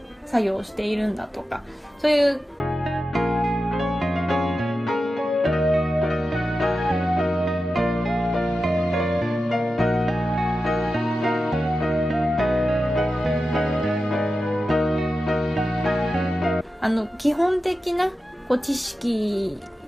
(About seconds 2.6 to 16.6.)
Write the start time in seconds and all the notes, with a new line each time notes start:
Already playing: F1 D#4 F4 G#4 C#5
2.60 G#5
2.86 D#4
3.13 A#1 A#2 C#4 F4 G#4 A#4 G#5
3.44 G#4
3.71 C#4 G#4 C5
3.79 C#5
4.01 F2 F4 D#5
4.16 F5
4.28 C#4 F4 G#4 C#5 G#5
4.58 A#2 C#4 G#5
4.87 C#4 G#4 A#4 A#5
5.17 C#5 G#5
5.44 D#2 D#3 A#3 D#4 F#4 A#4 D5 D#5
5.53 D#5
5.74 F#4
6.02 D#4 F#4 A#4 D5
6.10 D#5
6.32 A#1 D#4 F#5
6.60 D#4 F#4 A#4 D#5 G#5
6.77 G#5
6.89 F2 C#4 F#5
7.17 D#4 F#4 A#4 D#5
7.47 D#4
7.75 A#1 A#2 D3 D4 F4 A#4 D5
8.06 G#4 F5
8.33 D4 F4 A#4 D5
8.63 F2 F4 D#5
8.91 D4 F4 A#4 C#5 D5
9.00 D5
9.21 A#2 D4
9.49 D4 F4 A#4 F5
9.78 A#1 A#2 D#3 A#3 D#4 F#4 A#4 D#5 F#5
10.08 D#4 G#5
10.38 F#4
10.65 D#4 F#4 A#4 D#5
10.94 A#2 D#4 A#5
11.22 D#4 F#4 A#4 F5
11.52 D#2 C#4 F#5
11.80 D#4 F#4 A#4 D#5
12.10 D#4 F5
12.38 B1 B2 B3 D#4 G#4 B4 D#5
12.68 C#4
12.96 D#4 G#4 B4 F#5
13.25 D#2 B3
13.53 C#4 D#4 G#4 B4 D#5 F#5
13.83 G#2 B3
14.11 D#4 G#4 B4 D5
14.42 B4
14.68 D#2 D#3 A#3 D#4 F#4 A#4 D#5
14.98 F#4
15.27 D#4 F#4 A#4 D#5
15.56 A#1 D#4 F#5
15.84 D#4 F#4 A#4 D#5 G#5
16.01 G#5
16.13 F2 C#4 F#5
16.42 D#4 F#4 A#4 D#5 F5